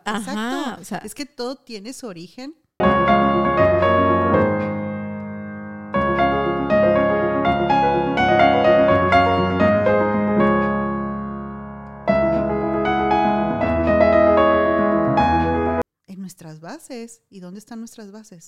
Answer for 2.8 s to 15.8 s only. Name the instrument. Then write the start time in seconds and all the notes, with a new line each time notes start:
grand piano
2.83 C#2 C#5
2.98 F3
3.08 G#3 F5
3.22 C#4
3.34 F3
3.45 G#3 C#5
3.57 F#2 D#5
3.72 F3
3.82 A#3 C#5
3.97 C#4
4.09 F3
4.23 A#3
4.30 G#2 D#3 D#4
4.34 G#4 C5
5.94 C#2 C#5
6.07 F3
6.19 C#4 F5
6.32 G#4
6.45 F3
6.59 C#4
6.70 G#2 D#5
6.83 F3 C5
6.95 C#4 C#5
7.10 G#4
7.21 F3
7.34 C#4
7.45 C#2 F5
7.59 F3
7.70 C#4 G#5
7.83 B4
7.94 F3
8.07 C#4
8.17 G#2 F#5
8.28 F3 D#5
8.39 C#4 F5
8.53 B4
8.64 F3 D#5
8.78 C#4
8.88 F#2 C#5
9.02 F#3
9.12 C#4 F5
9.26 A#4
9.38 F#3
9.50 C#4
9.60 G#2 D#5
9.74 G#3
9.86 G#4 C5
10.01 D#4
10.14 G#3
10.27 G#4
10.36 C#2 F3 G#3 G#4 C#5
12.08 C#2 E5
12.23 E3
12.36 G#3
12.49 G#4
12.62 E4
12.74 G#4
12.85 E4 F#5
12.99 G#4
13.11 E4 G#5
13.25 G#3
13.37 E3
13.51 G#2
13.61 E2 E5
13.76 E3
13.87 G#3 D#5
14.01 G#4 E5
14.13 E4 D#5
14.27 G#4
14.37 E4 C#5
14.52 G#4
14.66 E4
14.79 G#3
14.92 E3
15.07 C#3
15.17 E2 G#5
15.32 E3
15.44 B3
15.55 G#4
15.66 E4
15.78 B4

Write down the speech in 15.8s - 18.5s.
en nuestras bases. ¿Y dónde están nuestras bases?